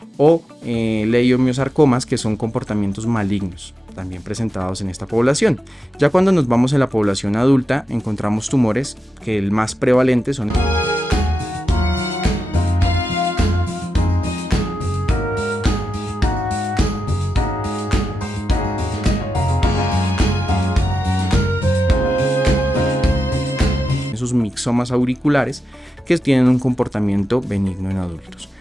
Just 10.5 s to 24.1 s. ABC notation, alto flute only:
X:1
M:4/4
L:1/8
Q:1/4=106
K:Abmix
V:1 name="Alto flute"
B2 G2 F2 E2 | F4- F z A2 | B2 A2 G2 A2 | A4 z4 |
z2 F2 G2 B c- | c6- c z |]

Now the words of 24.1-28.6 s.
esos mixomas auriculares que tienen un comportamiento benigno en adultos.